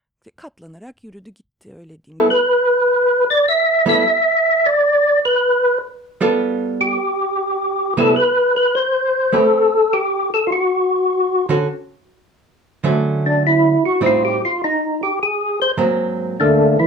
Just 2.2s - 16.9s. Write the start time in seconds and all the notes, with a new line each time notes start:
2.30 B4
3.30 D5
3.48 E5
3.86 G3 B3 E4 A4 E5
4.66 D5
5.25 B4
6.21 G3 B3 F4 A4
6.81 G4
7.97 C3 G3 B3 E4 A4
8.16 B4
8.56 B4
8.75 C5
9.33 A3 C4 G4 A4 B4
9.93 G4
10.34 A4
10.47 F4
10.52 F#4
11.49 D3 C#4 F#4 A4
12.84 D3 F#3 A3 C#4
13.26 D4
13.47 E4
13.85 F#4
14.01 A2 G3 C4 D#4
14.06 F4
14.25 G4
14.45 F4
14.64 D#4
15.03 G4
15.23 G#4
15.62 C5
15.77 G#2 F#3 A#3 C4
16.40 D3 A3 A#3 D4
16.79 E3 E4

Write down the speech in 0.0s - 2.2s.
Katlanarak yürüdü gitti öyle diyeyim.